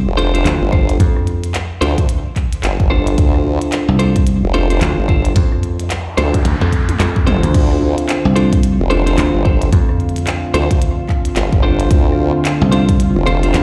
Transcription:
0.07 F1
0.17 D4 F4 A4 C5, closed hi-hat
0.34 D4 F4 A4 C5, closed hi-hat
0.45 D2, clap, closed hi-hat
0.61 G1
0.72 D4 F4 A4 C5, kick
0.89 closed hi-hat
1.00 F2, kick, closed hi-hat
1.16 cross-stick
1.27 closed hi-hat
1.44 closed hi-hat
1.55 clap, closed hi-hat
1.81 D2 D4 F4 A4 C5, closed hi-hat
1.98 kick, closed hi-hat
2.09 closed hi-hat
2.36 kick, clap, closed hi-hat
2.53 closed hi-hat
2.63 G1, clap, closed hi-hat
2.80 G1, kick
2.90 D4 F4 A4 C5
3.07 closed hi-hat
3.18 D2, kick, closed hi-hat
3.34 cross-stick
3.61 closed hi-hat
3.72 clap, closed hi-hat
3.88 C2
3.99 D4 F4 A4 C5, closed hi-hat
4.16 kick, closed hi-hat
4.27 closed hi-hat
4.43 F1
4.54 D4 F4 A4 C5, closed hi-hat
4.70 D4 F4 A4 C5, closed hi-hat
4.81 D2, clap, closed hi-hat
4.98 G1
5.08 D4 F4 A4 C5, kick
5.25 closed hi-hat
5.36 F2, kick, closed hi-hat, noise sweep
5.52 cross-stick
5.63 closed hi-hat
5.80 closed hi-hat
5.91 clap, closed hi-hat
6.17 D2 D4 F4 A4 C5, closed hi-hat
6.34 kick, closed hi-hat
6.45 D2, snare, closed hi-hat
6.61 F2, snare
6.72 kick, closed hi-hat
6.89 closed hi-hat, mid tom
7.00 F2, snare, clap, closed hi-hat
7.16 kick
7.27 G1 D4 F4 A4 C5, kick, closed hi-hat, mid tom
7.43 D2, closed hi-hat
7.54 D2 D3 A3 C4 F4, kick, closed hi-hat, crash
7.71 cross-stick
7.98 closed hi-hat
8.09 clap, closed hi-hat
8.25 C2
8.36 D4 F4 A4 C5, closed hi-hat
8.53 kick, closed hi-hat
8.63 closed hi-hat
8.80 F1
8.90 D4 F4 A4 C5, closed hi-hat
9.06 D4 F4 A4 C5, closed hi-hat
9.18 D2, clap, closed hi-hat
9.34 G1
9.45 D4 F4 A4 C5, kick
9.62 closed hi-hat
9.73 F2, kick, closed hi-hat
9.89 cross-stick
10.00 closed hi-hat
10.09 closed hi-hat
10.16 closed hi-hat
10.18 closed hi-hat
10.27 clap, closed hi-hat
10.54 D2 D4 F4 A4 C5, closed hi-hat
10.71 kick, closed hi-hat
10.82 closed hi-hat
11.09 kick, clap
11.25 closed hi-hat
11.36 G1, clap, closed hi-hat
11.52 G1, kick
11.63 D4 F4 A4 C5
11.80 closed hi-hat
11.91 D2, kick, closed hi-hat
12.12 cross-stick
12.45 clap, closed hi-hat
12.61 C2
12.72 D4 F4 A4 C5, closed hi-hat
12.89 kick, closed hi-hat
13.00 closed hi-hat
13.16 F1
13.26 D4 F4 A4 C5, closed hi-hat
13.43 D4 F4 A4 C5, closed hi-hat
13.54 D2, clap, closed hi-hat

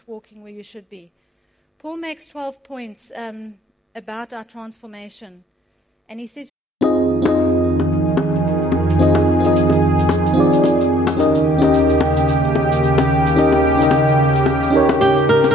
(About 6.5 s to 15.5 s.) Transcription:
6.81 F2 D#3 C4 D#4 F4 G#4 D#5, high bongo
6.99 cabasa
7.22 C4 D#4 F4, high bongo
7.27 G#4 D#5
7.37 cabasa
7.53 cabasa
7.80 high bongo, cabasa
7.92 cabasa
8.08 cabasa
8.17 high bongo
8.35 cabasa
8.47 cabasa
8.63 cabasa
8.72 high bongo
8.90 cabasa
8.99 C4 D#4 F4 G#4 D#5, cabasa
9.15 high bongo, cabasa
9.40 C4 D#4 F4
9.44 G#4 D#5, cabasa
9.56 cabasa
9.70 high bongo, cabasa
9.99 cabasa
10.09 high bongo, cabasa
10.26 cabasa
10.34 C4 D#4 F4
10.39 G#4 D5
10.53 cabasa
10.64 high bongo, cabasa
10.81 cabasa
11.07 high bongo, cabasa
11.17 D#2 C#3 C#4 D#4 G4 A#4 D#5, cabasa
11.35 cabasa
11.58 C#4 D#4 G4, high bongo, cabasa
11.63 A#4 D#5
11.74 cabasa
11.90 cabasa
12.01 high bongo
12.17 cabasa
12.29 cabasa
12.45 cabasa
12.56 high bongo
12.72 cabasa
12.84 cabasa
12.98 high bongo, cabasa
13.26 cabasa
13.36 C#4 D#4 G4 A#4 D#5, cabasa
13.52 high bongo, cabasa
13.77 C#4 D#4 G4, cabasa
13.82 A#4 D#5
13.91 high bongo, cabasa
14.08 cabasa
14.35 cabasa
14.46 high bongo, cabasa
14.63 cabasa
14.70 C#4 D#4 G4
14.75 A#4 C#5
14.89 high bongo, cabasa
15.01 G4, cabasa
15.18 cabasa
15.29 A#4
15.44 high bongo, cabasa
15.51 A#4

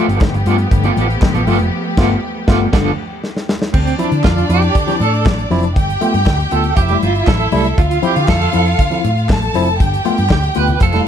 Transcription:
Already playing: F3 A3 B3 G4
0.08 G1 B3 F4 D5, closed hi-hat
0.21 G2 D3, muted clean electric guitar stroke, kick, snare, clap, high conga
0.34 G1, muted clean electric guitar stroke, closed hi-hat
0.46 G2 A3 B3 F4 A4 D5, closed hi-hat
0.58 B3 F4, muted clean electric guitar stroke, closed hi-hat
0.71 G1 G2 D3, muted clean electric guitar stroke, kick, closed hi-hat
0.84 A3 B3 F4 A4 D5, closed hi-hat
0.97 A1 B3 F4 A4 D5, closed hi-hat, muted conga
1.09 muted clean electric guitar stroke, closed hi-hat
1.22 G2 D3, muted clean electric guitar stroke, kick, snare, clap, high conga
1.34 A1 B3 F4 A4 D5, closed hi-hat
1.46 G1 A3 B3 F4 A4 D5, open hi-hat, high conga
1.59 F1 B3 F4, muted clean electric guitar stroke, closed hi-hat
1.97 G1 A3 B3 F4 A4 D5, kick, snare, crash
2.47 G1 A3 B3 F4 A4 D5, kick, snare
2.73 G1 G2 D3 B3 F4 A4 D5, kick, snare, crash
3.24 snare
3.37 snare
3.49 snare
3.62 snare
3.74 D2 D3 C4 D4 D5, kick, crash
3.87 closed hi-hat
3.98 F3 C4 D4 E4, closed hi-hat, muted conga
4.11 D3 C4 E4, closed hi-hat
4.24 F2 D3 F4, kick, snare, clap, high conga
4.38 closed hi-hat
4.49 F2 F3 C4 E4 G4, closed hi-hat
4.62 C4 E4, closed hi-hat
4.75 D3, kick, closed hi-hat
4.87 F3 C4 E4, snare, closed hi-hat
5.00 A2 C4 E4 A4, closed hi-hat, muted conga
5.14 closed hi-hat
5.25 A1, kick, snare, clap, high conga
5.38 closed hi-hat
5.50 F1 F3 C4 E4, open hi-hat, high conga
5.63 closed hi-hat
5.76 G1 G2 D3 G4 G5, kick, closed hi-hat, muted conga
5.90 closed hi-hat
6.01 A3 B3 F4, closed hi-hat, muted conga
6.13 G2 B3 F4, closed hi-hat
6.26 D2 G2 D3, kick, snare, clap, high conga
6.40 closed hi-hat
6.51 D2 A3 B3 F4 A4, closed hi-hat
6.64 B3 F4, closed hi-hat
6.77 F1 F3 E4 G4 E5, kick, closed hi-hat
6.88 G3 A3 E4, closed hi-hat
7.02 G1 A3 E4 F4, closed hi-hat, muted conga
7.15 closed hi-hat
7.27 A1 A4, kick, snare, clap, high conga
7.39 closed hi-hat
7.52 C2 G3 A3 E4, open hi-hat, high conga
7.64 closed hi-hat
7.77 D2 D3 F4 F5, kick, closed hi-hat, muted conga
7.91 closed hi-hat
8.02 F3 C4 E4 G4, closed hi-hat, muted conga
8.15 D3 C4 E4, closed hi-hat
8.28 F2 D3 A4, kick, snare, clap, high conga
8.42 closed hi-hat
8.53 F2 F3 C4 E4, closed hi-hat
8.66 C4 E4, closed hi-hat
8.79 D3, kick, closed hi-hat
8.90 F3 C4 E4, closed hi-hat
9.04 A2 C4 E4, closed hi-hat, muted conga
9.17 closed hi-hat
9.29 A1 A4 A5, kick, snare, clap, high conga
9.42 closed hi-hat
9.54 F1 F3 C4 E4, open hi-hat, high conga
9.67 closed hi-hat
9.79 G1 G2 D3 G4 G5, kick, closed hi-hat, muted conga
9.94 closed hi-hat
10.05 A3 B3 F4, closed hi-hat, muted conga
10.18 G2 B3 F4, closed hi-hat
10.30 D2 G2 D3 G4, kick, snare, clap, high conga
10.43 closed hi-hat
10.55 D2 A3 B3 F4 B4, closed hi-hat
10.67 B3 F4, closed hi-hat, low conga
10.80 F1 F3 F4 A4 F5, kick, closed hi-hat
10.92 G3 A3 E4, snare, closed hi-hat

